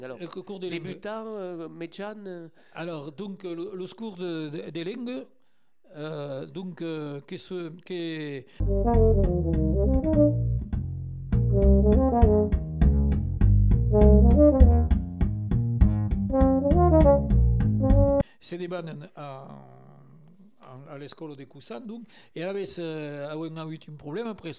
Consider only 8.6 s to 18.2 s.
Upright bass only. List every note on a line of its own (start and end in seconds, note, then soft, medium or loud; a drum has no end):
8.60 8.91 G1 medium
8.94 9.22 F1 medium
9.24 9.51 D#2 medium
9.53 9.90 C2 medium
9.94 10.03 D#2 medium
10.04 10.13 F2 medium
10.13 10.58 A#1 medium
10.61 muted upright bass stroke soft
10.73 11.30 F1 medium
11.32 11.62 A#1 medium
11.62 11.91 C2 medium
11.92 12.21 D2 medium
12.22 12.51 F2 medium
12.52 12.81 D#2 medium
12.81 13.11 C#2 loud
13.12 13.40 F1 medium
13.41 13.71 G1 medium
13.71 14.01 A#1 medium
14.01 14.30 C2 medium
14.31 14.59 D2 medium
14.60 14.90 D#2 medium
14.91 15.20 F2 medium
15.21 15.50 G#2 medium
15.51 15.80 A#2 medium
15.81 16.10 G#2 medium
16.11 16.28 G2 medium
16.29 muted upright bass stroke soft
16.41 16.70 F2 medium
16.71 17.00 D#2 medium
17.01 17.30 C#2 loud
17.30 17.59 A#1 medium
17.60 17.89 G#1 medium
17.90 18.07 G1 medium
18.08 muted upright bass stroke soft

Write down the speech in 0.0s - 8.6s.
Alors, le cours des langues débutant, euh, médian, euh, alors, donc, euh, le, le cours de, de, des langues, euh, donc, que se, que